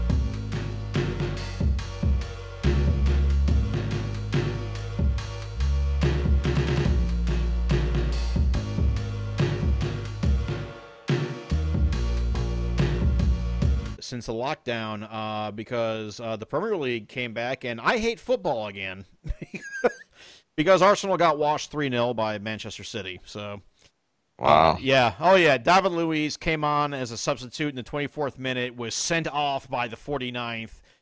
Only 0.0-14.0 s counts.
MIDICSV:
0, 0, Header, 1, 3, 480
1, 0, Start_track
1, 0, Tempo, 845070
1, 54, Time_signature, 4, 2, 24, 8
1, 7938, End_track
2, 0, Start_track
2, 0, Title_t, "Fingered electric bass"
2, 0, Program_c, 0, 33
2, 54, Note_on_c, 0, 32, 98
2, 535, Note_off_c, 0, 32, 0
2, 535, Note_on_c, 0, 30, 85
2, 1475, Note_off_c, 0, 30, 0
2, 1498, Note_on_c, 0, 37, 95
2, 1956, Note_off_c, 0, 37, 0
2, 1979, Note_on_c, 0, 32, 94
2, 3177, Note_off_c, 0, 32, 0
2, 3177, Note_on_c, 0, 37, 97
2, 3875, Note_off_c, 0, 37, 0
2, 3891, Note_on_c, 0, 34, 100
2, 4832, Note_off_c, 0, 34, 0
2, 4853, Note_on_c, 0, 32, 91
2, 6033, Note_off_c, 0, 32, 0
2, 6538, Note_on_c, 0, 39, 87
2, 6751, Note_off_c, 0, 39, 0
2, 6775, Note_on_c, 0, 34, 92
2, 6990, Note_off_c, 0, 34, 0
2, 7011, Note_on_c, 0, 34, 103
2, 7712, Note_off_c, 0, 34, 0
2, 7735, Note_on_c, 0, 32, 99
2, 7938, Note_off_c, 0, 32, 0
2, 7938, End_track
3, 0, Start_track
3, 0, Title_t, "Drums"
3, 55, Note_on_c, 9, 36, 111
3, 55, Note_on_c, 9, 51, 78
3, 111, Note_off_c, 9, 36, 0
3, 112, Note_off_c, 9, 51, 0
3, 191, Note_on_c, 9, 51, 43
3, 247, Note_off_c, 9, 51, 0
3, 295, Note_on_c, 9, 51, 59
3, 302, Note_on_c, 9, 38, 37
3, 352, Note_off_c, 9, 51, 0
3, 359, Note_off_c, 9, 38, 0
3, 535, Note_on_c, 9, 51, 84
3, 542, Note_on_c, 9, 38, 104
3, 591, Note_off_c, 9, 51, 0
3, 599, Note_off_c, 9, 38, 0
3, 681, Note_on_c, 9, 38, 57
3, 738, Note_off_c, 9, 38, 0
3, 777, Note_on_c, 9, 46, 79
3, 834, Note_off_c, 9, 46, 0
3, 911, Note_on_c, 9, 36, 85
3, 968, Note_off_c, 9, 36, 0
3, 1015, Note_on_c, 9, 51, 79
3, 1071, Note_off_c, 9, 51, 0
3, 1152, Note_on_c, 9, 36, 92
3, 1209, Note_off_c, 9, 36, 0
3, 1257, Note_on_c, 9, 51, 65
3, 1313, Note_off_c, 9, 51, 0
3, 1496, Note_on_c, 9, 51, 93
3, 1504, Note_on_c, 9, 38, 109
3, 1553, Note_off_c, 9, 51, 0
3, 1561, Note_off_c, 9, 38, 0
3, 1633, Note_on_c, 9, 36, 95
3, 1690, Note_off_c, 9, 36, 0
3, 1738, Note_on_c, 9, 51, 66
3, 1745, Note_on_c, 9, 38, 51
3, 1794, Note_off_c, 9, 51, 0
3, 1802, Note_off_c, 9, 38, 0
3, 1875, Note_on_c, 9, 51, 41
3, 1932, Note_off_c, 9, 51, 0
3, 1975, Note_on_c, 9, 51, 85
3, 1977, Note_on_c, 9, 36, 107
3, 2032, Note_off_c, 9, 51, 0
3, 2034, Note_off_c, 9, 36, 0
3, 2122, Note_on_c, 9, 38, 47
3, 2179, Note_off_c, 9, 38, 0
3, 2220, Note_on_c, 9, 51, 65
3, 2227, Note_on_c, 9, 38, 47
3, 2277, Note_off_c, 9, 51, 0
3, 2284, Note_off_c, 9, 38, 0
3, 2354, Note_on_c, 9, 51, 44
3, 2411, Note_off_c, 9, 51, 0
3, 2457, Note_on_c, 9, 51, 86
3, 2464, Note_on_c, 9, 38, 113
3, 2514, Note_off_c, 9, 51, 0
3, 2521, Note_off_c, 9, 38, 0
3, 2699, Note_on_c, 9, 51, 69
3, 2756, Note_off_c, 9, 51, 0
3, 2833, Note_on_c, 9, 36, 89
3, 2890, Note_off_c, 9, 36, 0
3, 2943, Note_on_c, 9, 51, 87
3, 3000, Note_off_c, 9, 51, 0
3, 3079, Note_on_c, 9, 51, 44
3, 3136, Note_off_c, 9, 51, 0
3, 3182, Note_on_c, 9, 51, 67
3, 3239, Note_off_c, 9, 51, 0
3, 3416, Note_on_c, 9, 51, 89
3, 3424, Note_on_c, 9, 38, 113
3, 3473, Note_off_c, 9, 51, 0
3, 3480, Note_off_c, 9, 38, 0
3, 3551, Note_on_c, 9, 36, 89
3, 3608, Note_off_c, 9, 36, 0
3, 3657, Note_on_c, 9, 51, 63
3, 3665, Note_on_c, 9, 38, 88
3, 3714, Note_off_c, 9, 51, 0
3, 3721, Note_off_c, 9, 38, 0
3, 3722, Note_on_c, 9, 51, 68
3, 3730, Note_on_c, 9, 38, 85
3, 3779, Note_off_c, 9, 51, 0
3, 3787, Note_off_c, 9, 38, 0
3, 3789, Note_on_c, 9, 51, 67
3, 3797, Note_on_c, 9, 38, 87
3, 3840, Note_off_c, 9, 51, 0
3, 3840, Note_on_c, 9, 51, 68
3, 3847, Note_off_c, 9, 38, 0
3, 3847, Note_on_c, 9, 38, 88
3, 3891, Note_off_c, 9, 51, 0
3, 3891, Note_on_c, 9, 51, 83
3, 3892, Note_on_c, 9, 36, 103
3, 3904, Note_off_c, 9, 38, 0
3, 3948, Note_off_c, 9, 51, 0
3, 3949, Note_off_c, 9, 36, 0
3, 4027, Note_on_c, 9, 51, 41
3, 4084, Note_off_c, 9, 51, 0
3, 4129, Note_on_c, 9, 51, 62
3, 4137, Note_on_c, 9, 38, 40
3, 4186, Note_off_c, 9, 51, 0
3, 4194, Note_off_c, 9, 38, 0
3, 4370, Note_on_c, 9, 51, 86
3, 4378, Note_on_c, 9, 38, 105
3, 4427, Note_off_c, 9, 51, 0
3, 4434, Note_off_c, 9, 38, 0
3, 4514, Note_on_c, 9, 38, 54
3, 4570, Note_off_c, 9, 38, 0
3, 4614, Note_on_c, 9, 46, 75
3, 4670, Note_off_c, 9, 46, 0
3, 4747, Note_on_c, 9, 36, 95
3, 4804, Note_off_c, 9, 36, 0
3, 4849, Note_on_c, 9, 51, 85
3, 4906, Note_off_c, 9, 51, 0
3, 4987, Note_on_c, 9, 36, 94
3, 5044, Note_off_c, 9, 36, 0
3, 5092, Note_on_c, 9, 51, 67
3, 5148, Note_off_c, 9, 51, 0
3, 5328, Note_on_c, 9, 51, 87
3, 5336, Note_on_c, 9, 38, 118
3, 5385, Note_off_c, 9, 51, 0
3, 5393, Note_off_c, 9, 38, 0
3, 5468, Note_on_c, 9, 36, 96
3, 5524, Note_off_c, 9, 36, 0
3, 5570, Note_on_c, 9, 51, 70
3, 5578, Note_on_c, 9, 38, 51
3, 5627, Note_off_c, 9, 51, 0
3, 5635, Note_off_c, 9, 38, 0
3, 5709, Note_on_c, 9, 51, 44
3, 5766, Note_off_c, 9, 51, 0
3, 5810, Note_on_c, 9, 51, 85
3, 5812, Note_on_c, 9, 36, 111
3, 5867, Note_off_c, 9, 51, 0
3, 5868, Note_off_c, 9, 36, 0
3, 5954, Note_on_c, 9, 38, 46
3, 6011, Note_off_c, 9, 38, 0
3, 6293, Note_on_c, 9, 51, 79
3, 6301, Note_on_c, 9, 38, 120
3, 6350, Note_off_c, 9, 51, 0
3, 6358, Note_off_c, 9, 38, 0
3, 6531, Note_on_c, 9, 51, 68
3, 6587, Note_off_c, 9, 51, 0
3, 6670, Note_on_c, 9, 36, 86
3, 6727, Note_off_c, 9, 36, 0
3, 6773, Note_on_c, 9, 51, 89
3, 6830, Note_off_c, 9, 51, 0
3, 6913, Note_on_c, 9, 51, 43
3, 6970, Note_off_c, 9, 51, 0
3, 7016, Note_on_c, 9, 51, 66
3, 7073, Note_off_c, 9, 51, 0
3, 7259, Note_on_c, 9, 51, 84
3, 7266, Note_on_c, 9, 38, 116
3, 7315, Note_off_c, 9, 51, 0
3, 7323, Note_off_c, 9, 38, 0
3, 7392, Note_on_c, 9, 36, 94
3, 7449, Note_off_c, 9, 36, 0
3, 7494, Note_on_c, 9, 51, 71
3, 7495, Note_on_c, 9, 36, 98
3, 7550, Note_off_c, 9, 51, 0
3, 7552, Note_off_c, 9, 36, 0
3, 7735, Note_on_c, 9, 51, 83
3, 7736, Note_on_c, 9, 36, 107
3, 7792, Note_off_c, 9, 36, 0
3, 7792, Note_off_c, 9, 51, 0
3, 7870, Note_on_c, 9, 51, 43
3, 7927, Note_off_c, 9, 51, 0
3, 7938, End_track
0, 0, End_of_file